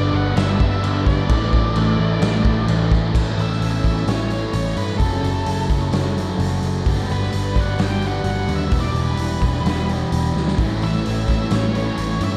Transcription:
Already playing: picked electric bass G1, overdriven electric guitar G2 D3 G3 B3 D4, distorted electric guitar G2 D3 G3 D4, analog synth pad G3 B3 D4 B4 D5, lead electric guitar D5
0.12 picked electric bass G1, distorted electric guitar D3 G3, lead electric guitar F#5
0.35 picked electric bass G1, overdriven electric guitar G2 D3 G3 B3 D4, lead electric guitar E5, snare, crash
0.59 picked electric bass G1, distorted electric guitar D3 G3, overdriven electric guitar B3 D4, kick
0.63 overdriven electric guitar G3
0.82 picked electric bass G1, distorted electric guitar G2 D3 G3, overdriven electric guitar D3 G3 B3, crash
0.86 overdriven electric guitar D4
1.06 picked electric bass G1, lead electric guitar D5, kick, snare
1.27 picked electric bass A1, distorted electric guitar A2 E3 A3, overdriven electric guitar A2 D3 E3 A3, kick, crash
1.31 analog synth pad E3 A3 A4, overdriven electric guitar A3 D4
1.51 picked electric bass A1, distorted electric guitar E3 A3, kick
1.74 picked electric bass A1, distorted electric guitar A2 E3 A3, overdriven electric guitar D3 E3 A3 D4, crash
1.97 picked electric bass A1, distorted electric guitar E3 A3
2.21 picked electric bass A1, overdriven electric guitar A2 D3 E3 A3 D4, snare, crash
2.44 picked electric bass A1, distorted electric guitar E3 A3, overdriven electric guitar E3 A3 D4, kick
2.67 picked electric bass A1, distorted electric guitar A2 E3 A3, overdriven electric guitar D3 E3 A3 D4, crash
2.91 kick, snare
3.13 picked electric bass A1, overdriven electric guitar A2 E3 A3 C#4 E4, distorted electric guitar A2 E3 A3, analog synth pad E3 B3 C#4 A4 C#5, kick, crash
3.38 picked electric bass A1, lead electric guitar E5, open hi-hat
3.52 snare
3.60 picked electric bass A1, distorted electric guitar A2 E3 A3, open hi-hat
3.83 picked electric bass A1, overdriven electric guitar A2 E3 A3 C#4 E4, lead electric guitar E5, kick, open hi-hat
4.06 picked electric bass A1, lead electric guitar C#5, snare, open hi-hat
4.29 distorted electric guitar E3 A3, open hi-hat
4.53 picked electric bass A1, distorted electric guitar A2 E3 A3, lead electric guitar C#5, open hi-hat
4.76 picked electric bass G2, distorted electric guitar E3 A3, lead electric guitar B4, open hi-hat
4.98 picked electric bass F#1, distorted electric guitar F#2 C#3 F#3, overdriven electric guitar F#2 C#3 F#3 A3, lead electric guitar A4, kick, open hi-hat
5.02 analog synth pad F#3 E4 A4, overdriven electric guitar C#4
5.23 picked electric bass F#1, open hi-hat
5.45 picked electric bass F#1, distorted electric guitar F#2 C#3 F#3, open hi-hat
5.69 picked electric bass F#1, overdriven electric guitar F#2 C#3 F#3 A3 C#4, kick, open hi-hat
5.93 picked electric bass F#1, snare, open hi-hat
6.16 distorted electric guitar C#3 F#3, open hi-hat
6.39 picked electric bass F#1, distorted electric guitar F#2 C#3 F#3, open hi-hat
6.62 picked electric bass F#1, distorted electric guitar C#3 F#3, open hi-hat
6.85 picked electric bass G1, distorted electric guitar G2 D3 G3, overdriven electric guitar G2 D3 G3 B3, analog synth pad G3 D4 D5, kick, open hi-hat
6.89 overdriven electric guitar D4, analog synth pad F#4 B4
7.10 picked electric bass G1, lead electric guitar B4, open hi-hat
7.23 snare
7.30 picked electric bass G1, distorted electric guitar G2 D3 G3, open hi-hat
7.56 picked electric bass G1, overdriven electric guitar D3 G3 B3 D4, kick, open hi-hat
7.60 overdriven electric guitar G2, lead electric guitar F#5
7.79 picked electric bass G1, snare, open hi-hat
7.84 lead electric guitar G5
8.01 distorted electric guitar D3 G3, open hi-hat
8.07 lead electric guitar F#5
8.24 picked electric bass G1, distorted electric guitar G2 D3 G3, open hi-hat
8.30 lead electric guitar F#5
8.48 picked electric bass D#2, distorted electric guitar D3 G3, open hi-hat
8.56 lead electric guitar E5
8.70 picked electric bass E1, distorted electric guitar E2 B2 E3, overdriven electric guitar E3 G3 B3 E4, analog synth pad E4, kick, open hi-hat
8.80 lead electric guitar D5
8.93 picked electric bass E1, open hi-hat
9.03 lead electric guitar B4
9.17 picked electric bass E1, distorted electric guitar E2 B2 E3, open hi-hat
9.41 picked electric bass E1, overdriven electric guitar G3 B3 E4, kick, open hi-hat
9.46 overdriven electric guitar E3
9.64 picked electric bass E1, snare, open hi-hat
9.86 distorted electric guitar B2 E3, open hi-hat
10.11 picked electric bass E1, distorted electric guitar E2 B2 E3, open hi-hat
10.34 picked electric bass D2, distorted electric guitar B2 E3, snare
10.48 snare
10.57 picked electric bass A1, overdriven electric guitar A2 E3 A3, distorted electric guitar A2 E3 A3, analog synth pad A3 C#4 C#5, kick, open hi-hat
10.61 overdriven electric guitar C#4 E4
10.80 picked electric bass A1, overdriven electric guitar A2 E3 A3, lead electric guitar E5, open hi-hat
10.94 snare
11.03 distorted electric guitar A2 E3 A3, overdriven electric guitar A2 E3 A3, open hi-hat
11.08 picked electric bass A1
11.27 picked electric bass A1, overdriven electric guitar A2 E3 A3 C#4 E4, lead electric guitar E5, kick, open hi-hat
11.50 picked electric bass A1, overdriven electric guitar A2 E3 A3, lead electric guitar C#5, snare, open hi-hat
11.73 overdriven electric guitar A2 E3 A3, distorted electric guitar A3, open hi-hat
11.77 distorted electric guitar E3
11.95 picked electric bass A1, overdriven electric guitar A2 E3 A3, distorted electric guitar A2 E3 A3, open hi-hat
12.18 picked electric bass G2, overdriven electric guitar A2 E3 A3, distorted electric guitar E3 A3, open hi-hat
12.24 lead electric guitar E5

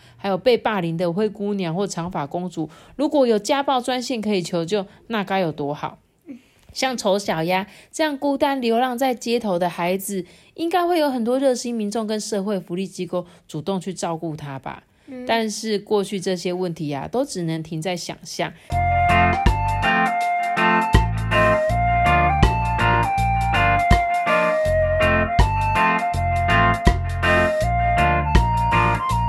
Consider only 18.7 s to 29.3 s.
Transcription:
18.72 fingered electric bass F1, flute F5, closed hi-hat
19.09 fingered electric bass F1, clean electric guitar F3 A3 C4 F4, closed hi-hat
19.33 flute G5, cross-stick
19.46 fingered electric bass G1, flute A5, kick, cross-stick, closed hi-hat
19.68 closed hi-hat
19.82 clean electric guitar F3 A3 C4 F4, flute G5, closed hi-hat
20.06 flute F5, muted clean electric guitar stroke, closed hi-hat
20.21 closed hi-hat
20.43 closed hi-hat
20.57 clean electric guitar F3 A3 C4 F4, flute A5, closed hi-hat
20.81 closed hi-hat
20.93 fingered electric bass A1, kick, cross-stick, closed hi-hat
21.17 muted clean electric guitar stroke, closed hi-hat
21.31 clean electric guitar F3 A3 C4 F4, flute D#5, open hi-hat
21.69 fingered electric bass A#1, flute F5, closed hi-hat
22.05 fingered electric bass D2, clean electric guitar F3 A#3 D4 F4, closed hi-hat
22.30 flute G5
22.43 fingered electric bass A#1, flute A5, kick, cross-stick, closed hi-hat
22.65 closed hi-hat
22.78 fingered electric bass A1, clean electric guitar F3 A#3 D4 F4, flute A#5, closed hi-hat
23.03 flute G5, muted clean electric guitar stroke, closed hi-hat
23.18 fingered electric bass A#1, closed hi-hat
23.41 closed hi-hat
23.53 fingered electric bass G1, clean electric guitar F3 A#3 D4 F4, flute F5, closed hi-hat
23.79 closed hi-hat
23.91 kick, cross-stick, closed hi-hat
24.14 closed hi-hat
24.26 clean electric guitar F3 A#3 D4 F4, flute D#5, open hi-hat
24.65 fingered electric bass F1, closed hi-hat
25.00 fingered electric bass F1, clean electric guitar F3 A3 C4 F4, closed hi-hat
25.27 flute F5
25.39 fingered electric bass G1, flute A5, kick, cross-stick, closed hi-hat
25.61 closed hi-hat
25.75 clean electric guitar F3 A3 C4 F4, closed hi-hat
25.98 flute F5, muted clean electric guitar stroke, closed hi-hat
26.14 fingered electric bass F1, flute F5, closed hi-hat
26.36 closed hi-hat
26.48 fingered electric bass A1, clean electric guitar F3 A3 C4 F4, closed hi-hat
26.74 closed hi-hat
26.85 fingered electric bass F1, kick, cross-stick, closed hi-hat
27.09 closed hi-hat
27.23 clean electric guitar F3 A3 C4 F4, flute D#5, open hi-hat
27.61 fingered electric bass A#1, flute F5, closed hi-hat
27.97 fingered electric bass D2, clean electric guitar F3 A#3 D4 F4, closed hi-hat
28.24 flute A5
28.35 fingered electric bass A#1, flute A#5, kick, cross-stick, closed hi-hat
28.57 closed hi-hat
28.71 fingered electric bass A1, clean electric guitar F3 A#3 D4 F4, open hi-hat
28.95 flute C6, muted clean electric guitar stroke, closed hi-hat
29.09 fingered electric bass A#1, flute A#5, closed hi-hat

